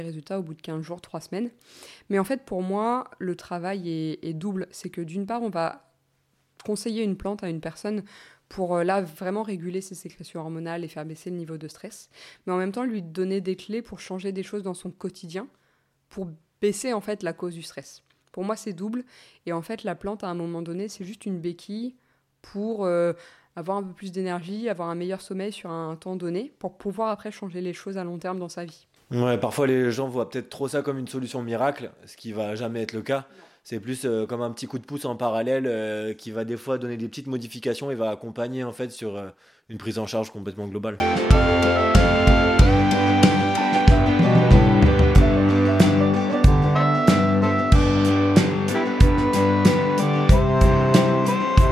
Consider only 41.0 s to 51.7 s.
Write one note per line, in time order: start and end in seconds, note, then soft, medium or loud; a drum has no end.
41.00 41.14 F2 medium
41.00 41.13 F3 medium
41.00 41.46 A3 medium
41.00 41.16 C4 soft
41.00 41.16 C4 medium
41.00 41.15 F4 medium
41.00 41.30 F4 medium
41.00 42.56 F4 medium
41.00 41.15 F4 medium
41.00 41.14 G4 medium
41.00 41.30 G4 medium
41.00 45.11 G4 medium
41.00 41.13 A4 medium
41.00 41.30 C5 medium
41.00 41.14 G5 loud
41.00 42.57 A5 medium
41.14 41.48 C4 soft
41.14 41.47 F4 medium
41.14 41.47 G4 medium
41.14 41.46 A4 medium
41.14 snare soft
41.31 41.84 F2 loud
41.31 41.38 A4 medium
41.31 41.37 D5 medium
41.31 41.79 F5 medium
41.31 kick loud
41.31 ride medium
41.47 41.63 C4 soft
41.47 41.64 F4 soft
41.47 41.63 G4 medium
41.47 41.64 A4 medium
41.62 41.79 A3 medium
41.62 41.80 C4 medium
41.62 41.79 F4 medium
41.62 41.77 G4 medium
41.62 41.97 A4 medium
41.62 ride medium
41.78 41.95 C4 soft
41.78 41.95 F4 soft
41.78 41.95 G4 soft
41.78 41.97 E5 medium
41.95 42.48 F2 loud
41.95 42.27 F3 medium
41.95 42.26 A3 medium
41.95 42.27 C4 medium
41.95 42.28 F4 medium
41.95 42.28 G4 medium
41.95 42.10 A4 loud
41.95 42.59 F5 loud
41.95 kick medium
41.95 snare loud
41.95 ride loud
42.12 42.28 C4 medium
42.12 42.29 F4 medium
42.12 42.30 A4 medium
42.26 42.59 A3 medium
42.26 42.60 C4 medium
42.26 42.50 F4 medium
42.26 42.60 F4 medium
42.26 42.50 G4 medium
42.26 42.59 G4 medium
42.26 42.51 C5 medium
42.26 kick medium
42.26 ride medium
42.31 42.43 A4 medium
42.44 42.59 C4 medium
42.44 42.59 F4 medium
42.44 42.58 A4 medium
42.57 42.91 G2 medium
42.57 42.86 G2 loud
42.57 42.91 D3 medium
42.57 42.89 G3 medium
42.57 42.90 B3 medium
42.57 42.82 D4 medium
42.57 42.91 D4 medium
42.57 42.82 G4 medium
42.57 42.92 G4 medium
42.57 42.83 B4 loud
42.57 45.14 D5 medium
42.57 45.13 B5 medium
42.57 kick loud
42.57 ride medium
42.62 42.94 B4 medium
42.62 44.49 G5 loud
42.91 43.50 G2 medium
42.91 43.07 G3 medium
42.91 43.07 B3 medium
42.91 43.86 D4 medium
42.91 43.06 D4 medium
42.91 43.86 G4 medium
42.91 43.05 G4 medium
42.91 43.87 B4 medium
42.91 ride medium
42.95 43.25 B4 medium
43.07 43.22 G3 soft
43.07 43.22 B3 medium
43.07 43.23 D4 medium
43.07 43.23 G4 medium
43.23 43.39 G2 medium
43.23 43.39 D3 medium
43.23 43.39 G3 medium
43.23 43.40 B3 medium
43.23 43.39 D4 medium
43.23 43.38 G4 medium
43.23 snare loud
43.23 ride loud
43.27 43.39 B4 loud
43.39 43.73 G3 soft
43.39 43.72 B3 soft
43.39 43.72 D4 medium
43.39 43.71 G4 medium
43.39 muted overdriven electric guitar stroke medium
43.55 44.04 G3 medium
43.55 43.75 D4 medium
43.55 43.71 A5 medium
43.55 ride medium
43.59 43.73 B3 medium
43.59 43.71 B4 medium
43.72 44.05 G3 soft
43.72 44.05 B3 soft
43.72 44.05 D4 medium
43.72 44.04 G4 medium
43.72 44.04 B4 medium
43.72 43.88 G5 medium
43.72 snare soft
43.87 44.14 G2 loud
43.87 44.04 E5 medium
43.87 kick loud
43.87 snare medium
44.05 44.21 G3 soft
44.05 44.21 B3 medium
44.05 44.21 D4 medium
44.05 44.21 G4 medium
44.05 44.22 B4 medium
44.05 44.20 G5 medium
44.19 44.49 B2 medium
44.19 44.37 G3 medium
44.19 44.37 B3 medium
44.19 44.55 B4 medium
44.19 high tom medium
44.23 44.37 D4 medium
44.23 44.36 G4 medium
44.23 44.37 D5 medium
44.35 44.51 G3 soft
44.35 44.51 B3 medium
44.35 44.51 D4 medium
44.35 44.52 G4 medium
44.35 high tom medium
44.42 44.54 B4 medium
44.51 44.84 G2 medium
44.51 44.80 A2 medium
44.51 44.84 D3 medium
44.51 44.83 G3 medium
44.51 44.84 B3 loud
44.51 44.84 D4 medium
44.51 44.84 G4 loud
44.51 kick medium
44.51 mid tom medium
44.55 44.85 A4 medium
44.55 44.66 B4 medium
44.67 44.84 B3 medium
44.67 44.85 B4 medium
44.71 44.82 D4 medium
44.82 45.13 G2 medium
44.82 45.00 G3 medium
44.82 45.01 B3 medium
44.82 45.08 D4 medium
44.82 45.01 D4 medium
44.82 45.08 G4 medium
44.82 45.00 G4 medium
44.82 44.98 B4 medium
44.82 floor tom medium
44.87 45.17 G4 medium
44.87 45.09 B4 medium
44.99 45.16 D4 soft
44.99 45.17 G4 soft
44.99 45.13 B4 medium
44.99 floor tom medium
45.03 45.15 G3 soft
45.03 45.16 B3 soft
45.15 46.22 G2 loud
45.15 45.48 G2 medium
45.15 45.48 D3 medium
45.15 45.48 G3 medium
45.15 45.48 B3 medium
45.15 45.49 D4 medium
45.15 45.49 G4 medium
45.15 kick medium
45.15 closed hi-hat medium
45.21 45.34 E5 medium
45.36 45.65 D5 medium
45.49 45.64 G3 medium
45.49 45.65 B3 medium
45.49 45.65 D4 medium
45.49 45.64 G4 medium
45.65 45.81 G3 soft
45.65 45.81 B3 soft
45.65 45.81 D4 medium
45.65 45.81 G4 medium
45.65 45.97 E5 medium
45.80 46.13 G2 medium
45.80 46.13 D3 medium
45.80 46.12 G3 medium
45.80 46.13 B3 medium
45.80 46.13 D4 medium
45.80 46.14 G4 medium
45.80 snare loud
45.80 closed hi-hat medium
46.00 46.29 D5 medium
46.14 46.29 G3 medium
46.14 46.29 B3 medium
46.14 46.30 D4 medium
46.14 46.28 G4 medium
46.28 46.45 B3 medium
46.28 46.46 D4 medium
46.28 46.45 G4 medium
46.28 46.31 C#5 medium
46.33 46.45 G3 medium
46.33 46.77 D5 medium
46.44 46.98 D3 medium
46.44 46.61 G3 medium
46.44 46.61 B3 medium
46.44 46.62 D4 medium
46.44 46.61 G4 medium
46.44 kick loud
46.44 closed hi-hat medium
46.62 46.95 G3 soft
46.62 46.94 B3 medium
46.62 46.94 D4 medium
46.62 46.93 G4 medium
46.75 46.82 A4 medium
46.75 46.82 C5 medium
46.75 47.36 E5 loud
46.80 47.09 D5 medium
46.94 47.09 G3 soft
46.94 47.10 B3 soft
46.94 47.10 D4 medium
46.94 47.09 G4 soft
47.07 47.62 G2 medium
47.07 47.41 G2 medium
47.07 47.41 D3 medium
47.07 47.41 G3 medium
47.07 snare loud
47.07 closed hi-hat medium
47.12 47.42 B3 medium
47.12 47.42 D4 medium
47.12 47.42 G4 medium
47.42 47.57 G3 medium
47.42 47.58 B3 medium
47.42 47.58 D4 medium
47.42 47.57 G4 medium
47.42 47.50 A4 medium
47.42 47.50 C5 medium
47.42 47.76 E5 medium
47.58 47.74 G3 soft
47.58 47.74 B3 soft
47.58 47.74 D4 soft
47.58 47.73 G4 soft
47.72 48.56 G2 medium
47.72 48.05 G2 medium
47.72 48.05 D3 medium
47.72 48.04 G3 medium
47.72 48.05 B3 medium
47.72 48.06 D4 medium
47.72 48.06 G4 medium
47.72 48.38 D5 medium
47.72 kick loud
47.72 crash medium
48.05 49.65 D3 medium
48.05 48.36 G3 soft
48.05 48.36 B3 medium
48.05 48.37 D4 medium
48.05 48.37 G4 medium
48.05 closed hi-hat medium
48.36 48.69 G2 medium
48.36 48.69 D3 medium
48.36 48.68 G3 medium
48.36 48.69 B3 medium
48.36 48.69 D4 medium
48.36 48.70 G4 medium
48.36 snare loud
48.36 closed hi-hat medium
48.68 48.85 G3 medium
48.68 48.85 B3 medium
48.68 48.85 D4 medium
48.68 48.84 G4 medium
48.68 closed hi-hat medium
48.75 48.83 E4 medium
48.75 48.81 G4 medium
48.75 50.02 B4 medium
48.85 49.32 G3 soft
48.85 49.33 B3 soft
48.85 49.33 D4 soft
48.85 49.33 G4 medium
48.99 49.28 G2 loud
48.99 50.28 G3 medium
48.99 kick loud
48.99 closed hi-hat medium
49.17 snare soft
49.33 49.87 G2 medium
49.33 49.65 G3 medium
49.33 49.65 B3 medium
49.33 49.65 D4 medium
49.33 49.66 G4 medium
49.33 snare soft
49.33 closed hi-hat medium
49.65 49.97 G2 medium
49.65 49.97 D3 medium
49.65 49.96 G3 medium
49.65 49.98 B3 medium
49.65 49.98 D4 medium
49.65 49.98 G4 loud
49.65 snare loud
49.65 closed hi-hat medium
49.97 50.24 D3 medium
49.97 50.13 G3 soft
49.97 50.14 B3 medium
49.97 50.14 D4 medium
49.97 50.12 G4 medium
49.97 50.31 D5 medium
49.97 closed hi-hat medium
50.13 50.29 G3 soft
50.13 50.30 B3 soft
50.13 50.30 D4 soft
50.13 50.29 G4 soft
50.29 51.35 C3 loud
50.29 50.61 C3 medium
50.29 50.61 G3 medium
50.29 50.62 C4 medium
50.29 50.62 E4 medium
50.29 50.62 G4 medium
50.29 kick loud
50.29 closed hi-hat medium
50.33 51.23 C5 medium
50.61 50.93 E3 medium
50.61 50.93 G3 medium
50.61 50.93 C4 medium
50.61 50.94 E4 medium
50.61 kick medium
50.61 closed hi-hat medium
50.65 50.94 G4 medium
50.94 51.26 C3 medium
50.94 51.57 E3 medium
50.94 51.23 G3 medium
50.94 51.24 C4 medium
50.94 51.25 E4 medium
50.94 51.25 G4 medium
50.94 snare loud
50.94 closed hi-hat medium
51.24 51.41 G3 medium
51.24 51.41 C4 medium
51.24 51.40 E4 medium
51.24 51.39 G4 medium
51.24 51.71 C5 medium
51.24 closed hi-hat soft
51.40 51.71 C4 soft
51.40 51.71 E4 soft
51.40 51.71 G4 medium
51.57 51.71 C3 medium
51.57 51.71 E3 medium
51.57 kick loud
51.57 closed hi-hat medium